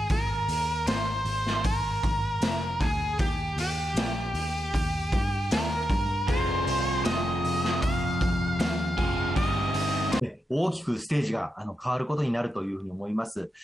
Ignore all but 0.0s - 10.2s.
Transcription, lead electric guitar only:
0, 0, Header, 1, 2, 480
1, 0, Start_track
1, 0, Tempo, 771208
1, 60, Time_signature, 4, 2, 24, 8
1, 6347, End_track
2, 0, Start_track
2, 0, Title_t, "Lead electric guitar"
2, 0, Program_c, 0, 29
2, 69, Note_on_c, 0, 70, 86
2, 544, Note_off_c, 0, 70, 0
2, 547, Note_on_c, 0, 72, 70
2, 1030, Note_off_c, 0, 72, 0
2, 1033, Note_on_c, 0, 70, 86
2, 1750, Note_on_c, 0, 68, 67
2, 1773, Note_off_c, 0, 70, 0
2, 1973, Note_off_c, 0, 68, 0
2, 1992, Note_on_c, 0, 67, 83
2, 2232, Note_off_c, 0, 67, 0
2, 2240, Note_on_c, 0, 67, 75
2, 3437, Note_off_c, 0, 67, 0
2, 3439, Note_on_c, 0, 70, 75
2, 3906, Note_on_c, 0, 72, 97
2, 3929, Note_off_c, 0, 70, 0
2, 4388, Note_off_c, 0, 72, 0
2, 4390, Note_on_c, 0, 75, 76
2, 4844, Note_off_c, 0, 75, 0
2, 4867, Note_on_c, 0, 77, 96
2, 5347, Note_off_c, 0, 77, 0
2, 5355, Note_on_c, 0, 77, 85
2, 5804, Note_off_c, 0, 77, 0
2, 5832, Note_on_c, 0, 75, 96
2, 6297, Note_on_c, 0, 72, 77
2, 6320, Note_off_c, 0, 75, 0
2, 6347, Note_off_c, 0, 72, 0
2, 6347, End_track
0, 0, End_of_file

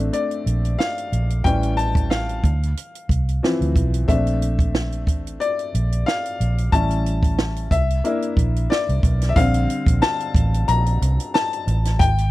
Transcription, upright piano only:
0, 0, Header, 1, 2, 480
1, 0, Start_track
1, 0, Tempo, 659341
1, 1055, Time_signature, 4, 2, 24, 8
1, 8958, End_track
2, 0, Start_track
2, 0, Title_t, "Upright piano"
2, 0, Program_c, 0, 0
2, 0, Control_c, 0, 64, 127
2, 0, Note_on_c, 0, 57, 51
2, 0, Note_on_c, 0, 60, 45
2, 0, Note_on_c, 0, 62, 58
2, 0, Note_on_c, 0, 76, 88
2, 95, Note_on_c, 0, 74, 70
2, 546, Note_off_c, 0, 57, 0
2, 546, Note_off_c, 0, 74, 0
2, 549, Note_off_c, 0, 60, 0
2, 551, Note_off_c, 0, 62, 0
2, 572, Note_on_c, 0, 77, 78
2, 1050, Note_on_c, 0, 79, 94
2, 1054, Note_on_c, 0, 55, 47
2, 1057, Note_on_c, 0, 61, 46
2, 1061, Note_on_c, 0, 52, 57
2, 1064, Control_c, 0, 64, 0
2, 1067, Note_off_c, 0, 76, 0
2, 1068, Note_off_c, 0, 77, 0
2, 1198, Control_c, 0, 64, 127
2, 1288, Note_on_c, 0, 81, 87
2, 1299, Note_off_c, 0, 79, 0
2, 1530, Note_on_c, 0, 77, 73
2, 1539, Note_off_c, 0, 81, 0
2, 1745, Note_off_c, 0, 55, 0
2, 1747, Note_off_c, 0, 61, 0
2, 1749, Note_off_c, 0, 52, 0
2, 1785, Control_c, 0, 64, 0
2, 1915, Control_c, 0, 64, 127
2, 2495, Note_on_c, 0, 53, 55
2, 2498, Note_on_c, 0, 60, 46
2, 2504, Note_on_c, 0, 52, 55
2, 2703, Note_off_c, 0, 77, 0
2, 2951, Note_off_c, 0, 53, 0
2, 2953, Note_off_c, 0, 60, 0
2, 2955, Note_off_c, 0, 52, 0
2, 2969, Note_on_c, 0, 76, 75
2, 2973, Note_on_c, 0, 57, 48
2, 2979, Note_on_c, 0, 60, 44
2, 2982, Control_c, 0, 64, 0
2, 2982, Note_on_c, 0, 62, 59
2, 3111, Control_c, 0, 64, 127
2, 3665, Note_off_c, 0, 57, 0
2, 3668, Note_off_c, 0, 60, 0
2, 3669, Note_off_c, 0, 62, 0
2, 3932, Note_on_c, 0, 74, 81
2, 3961, Note_off_c, 0, 76, 0
2, 4414, Note_on_c, 0, 77, 89
2, 4428, Note_off_c, 0, 74, 0
2, 4895, Note_on_c, 0, 81, 98
2, 4900, Note_on_c, 0, 55, 48
2, 4903, Control_c, 0, 64, 0
2, 4903, Note_on_c, 0, 61, 48
2, 4907, Note_on_c, 0, 64, 57
2, 4909, Note_off_c, 0, 77, 0
2, 5011, Control_c, 0, 64, 127
2, 5588, Note_off_c, 0, 55, 0
2, 5590, Note_off_c, 0, 61, 0
2, 5592, Note_off_c, 0, 64, 0
2, 5613, Note_on_c, 0, 76, 92
2, 5625, Control_c, 0, 64, 0
2, 5636, Note_off_c, 0, 81, 0
2, 5769, Control_c, 0, 64, 127
2, 5855, Note_on_c, 0, 58, 50
2, 5858, Note_on_c, 0, 62, 47
2, 5864, Note_on_c, 0, 64, 65
2, 6334, Note_on_c, 0, 74, 81
2, 6545, Note_off_c, 0, 76, 0
2, 6762, Note_on_c, 0, 76, 71
2, 6780, Note_off_c, 0, 74, 0
2, 6786, Note_off_c, 0, 58, 0
2, 6787, Note_off_c, 0, 62, 0
2, 6790, Note_off_c, 0, 64, 0
2, 6812, Note_off_c, 0, 76, 0
2, 6813, Note_on_c, 0, 77, 100
2, 6817, Note_on_c, 0, 50, 58
2, 6820, Note_on_c, 0, 55, 48
2, 6823, Control_c, 0, 64, 0
2, 6825, Note_on_c, 0, 60, 63
2, 6942, Control_c, 0, 64, 127
2, 7265, Note_off_c, 0, 77, 0
2, 7294, Note_on_c, 0, 81, 94
2, 7775, Note_on_c, 0, 82, 103
2, 7789, Note_off_c, 0, 81, 0
2, 8257, Note_on_c, 0, 81, 98
2, 8269, Note_off_c, 0, 82, 0
2, 8707, Note_off_c, 0, 50, 0
2, 8708, Note_off_c, 0, 55, 0
2, 8711, Note_off_c, 0, 60, 0
2, 8731, Note_on_c, 0, 79, 99
2, 8743, Control_c, 0, 64, 0
2, 8750, Note_off_c, 0, 81, 0
2, 8858, Control_c, 0, 64, 127
2, 8956, Note_off_c, 0, 79, 0
2, 8958, End_track
0, 0, End_of_file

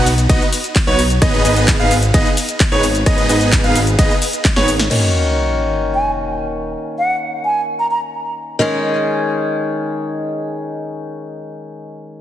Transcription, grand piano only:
0, 0, Header, 1, 2, 480
1, 0, Start_track
1, 0, Key_signature, 6, "major"
1, 0, Tempo, 461538
1, 1267, Time_signature, 4, 2, 24, 8
1, 12690, End_track
2, 0, Start_track
2, 0, Title_t, "Grand piano"
2, 0, Program_c, 0, 0
2, 307, Note_on_c, 0, 75, 106
2, 444, Note_off_c, 0, 75, 0
2, 906, Note_on_c, 0, 73, 106
2, 1043, Note_off_c, 0, 73, 0
2, 1267, Note_on_c, 0, 75, 110
2, 1478, Note_off_c, 0, 75, 0
2, 1507, Note_on_c, 0, 75, 84
2, 1838, Note_off_c, 0, 75, 0
2, 1866, Note_on_c, 0, 77, 89
2, 2003, Note_off_c, 0, 77, 0
2, 2226, Note_on_c, 0, 75, 105
2, 2363, Note_off_c, 0, 75, 0
2, 2826, Note_on_c, 0, 73, 105
2, 2963, Note_off_c, 0, 73, 0
2, 3186, Note_on_c, 0, 75, 106
2, 3397, Note_off_c, 0, 75, 0
2, 3426, Note_on_c, 0, 75, 88
2, 3757, Note_off_c, 0, 75, 0
2, 3786, Note_on_c, 0, 77, 84
2, 3923, Note_off_c, 0, 77, 0
2, 4146, Note_on_c, 0, 75, 104
2, 4283, Note_off_c, 0, 75, 0
2, 4746, Note_on_c, 0, 73, 106
2, 4883, Note_off_c, 0, 73, 0
2, 12690, End_track
0, 0, End_of_file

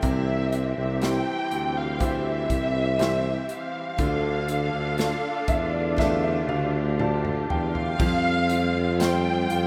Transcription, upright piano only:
0, 0, Header, 1, 2, 480
1, 0, Start_track
1, 0, Key_signature, 0, "major"
1, 0, Tempo, 991736
1, 15, Time_signature, 4, 2, 24, 8
1, 2416, Tempo, 1003344
1, 4652, End_track
2, 0, Start_track
2, 0, Title_t, "Upright piano"
2, 0, Program_c, 0, 0
2, 0, Control_c, 0, 64, 127
2, 13, Note_on_c, 0, 48, 61
2, 23, Control_c, 0, 64, 0
2, 116, Control_c, 0, 64, 127
2, 492, Note_on_c, 0, 64, 43
2, 494, Note_on_c, 0, 67, 42
2, 496, Note_on_c, 0, 72, 51
2, 957, Note_off_c, 0, 64, 0
2, 958, Note_off_c, 0, 67, 0
2, 959, Note_off_c, 0, 72, 0
2, 969, Note_on_c, 0, 64, 45
2, 970, Note_on_c, 0, 67, 42
2, 973, Note_on_c, 0, 72, 50
2, 1435, Note_off_c, 0, 64, 0
2, 1436, Note_off_c, 0, 67, 0
2, 1438, Note_off_c, 0, 72, 0
2, 1446, Note_on_c, 0, 52, 47
2, 1448, Note_on_c, 0, 67, 42
2, 1450, Note_on_c, 0, 72, 49
2, 1912, Note_off_c, 0, 48, 0
2, 1915, Note_off_c, 0, 52, 0
2, 1916, Note_off_c, 0, 67, 0
2, 1917, Note_off_c, 0, 72, 0
2, 1931, Note_on_c, 0, 50, 67
2, 1938, Control_c, 0, 64, 0
2, 2015, Control_c, 0, 64, 127
2, 2413, Note_on_c, 0, 62, 44
2, 2416, Note_on_c, 0, 65, 44
2, 2418, Note_on_c, 0, 69, 50
2, 2653, Note_on_c, 0, 76, 65
2, 2765, Note_off_c, 0, 76, 0
2, 2772, Note_on_c, 0, 74, 57
2, 2878, Note_off_c, 0, 62, 0
2, 2879, Note_off_c, 0, 65, 0
2, 2880, Note_off_c, 0, 69, 0
2, 2884, Note_off_c, 0, 74, 0
2, 2893, Note_on_c, 0, 62, 43
2, 2895, Note_on_c, 0, 65, 44
2, 2895, Note_on_c, 0, 76, 64
2, 2897, Note_on_c, 0, 69, 52
2, 3005, Note_off_c, 0, 76, 0
2, 3012, Note_on_c, 0, 76, 56
2, 3125, Note_off_c, 0, 76, 0
2, 3134, Note_on_c, 0, 77, 64
2, 3359, Note_off_c, 0, 77, 0
2, 3362, Note_off_c, 0, 62, 0
2, 3363, Note_off_c, 0, 65, 0
2, 3364, Note_off_c, 0, 69, 0
2, 3375, Note_on_c, 0, 62, 45
2, 3378, Note_on_c, 0, 65, 43
2, 3378, Note_on_c, 0, 81, 60
2, 3381, Note_on_c, 0, 69, 50
2, 3602, Note_off_c, 0, 81, 0
2, 3618, Note_on_c, 0, 79, 61
2, 3837, Note_off_c, 0, 50, 0
2, 3840, Note_off_c, 0, 79, 0
2, 3841, Note_off_c, 0, 62, 0
2, 3843, Note_off_c, 0, 65, 0
2, 3844, Note_off_c, 0, 69, 0
2, 3855, Note_on_c, 0, 53, 63
2, 3862, Control_c, 0, 64, 0
2, 3945, Control_c, 0, 64, 127
2, 4091, Note_on_c, 0, 65, 53
2, 4333, Note_on_c, 0, 72, 57
2, 4566, Note_off_c, 0, 65, 0
2, 4573, Note_on_c, 0, 65, 50
2, 4652, Note_off_c, 0, 53, 0
2, 4652, Note_off_c, 0, 65, 0
2, 4652, Note_off_c, 0, 72, 0
2, 4652, End_track
0, 0, End_of_file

